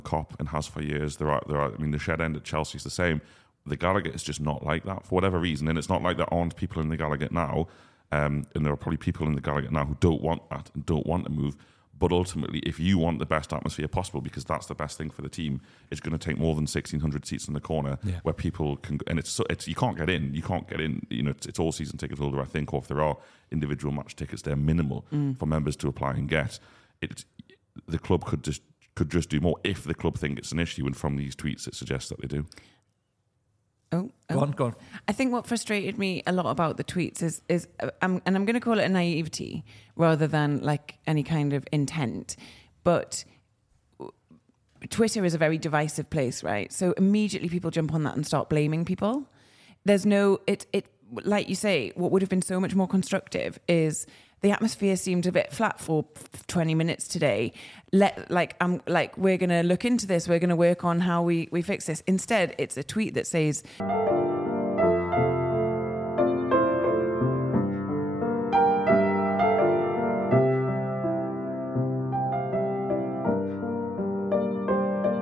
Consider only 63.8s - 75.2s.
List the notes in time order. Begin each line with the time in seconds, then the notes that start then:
Already playing: G2 D3 A#3 G4 A#4 E5 G5
63.89 A4 F5
64.07 D3 F4 D5
64.46 A#3
64.78 F2 A4 E5
65.12 A4 F5
65.17 C3
65.51 A3
66.18 C4 F4 D5
66.51 E4 C5
66.84 A3 E4 C5
67.21 C3
67.54 G2
67.88 D3
68.21 A#3
68.53 A#4 G5
68.87 G2 G4 E5
69.39 A4 F5
69.58 D3 F4 D5
69.96 A#3
70.31 C3 G4 E5
70.68 G3
71.04 E4
71.75 C3
72.12 G5
72.32 F5
72.52 G3 E5
72.90 E4 D5
73.25 G2 D4 A#4
73.62 A#3
73.98 G3
74.32 A#3 D5
74.68 G3 G4 C5
75.04 A#3 D5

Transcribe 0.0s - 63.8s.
Kop and has for years. There are, there are. I mean, the shed end at Chelsea is the same. The Gallowgate is just not like that for whatever reason, and it's not like there aren't people in the Gallowgate now. Um, and there are probably people in the Gallowgate now who don't want that and don't want to move. But ultimately, if you want the best atmosphere possible, because that's the best thing for the team, it's going to take more than sixteen hundred seats in the corner Yeah. where people can. And it's so it's you can't get in. You can't get in. You know, it's, it's all season ticket holder, I think, or if there are individual match tickets, they're minimal for members to apply and get. It the club could just could just do more if the club think it's an issue, and from these tweets, it suggests that they do. Oh, oh. Go on, go on. I think what frustrated me a lot about the tweets is is uh, um, and I'm going to call it a naivety rather than like any kind of intent, but Twitter is a very divisive place, right? So immediately people jump on that and start blaming people. There's no it it like you say, what would have been so much more constructive is the atmosphere seemed a bit flat for 20 minutes today. Let like I'm like we're going to look into this. We're going to work on how we we fix this. Instead, it's a tweet that says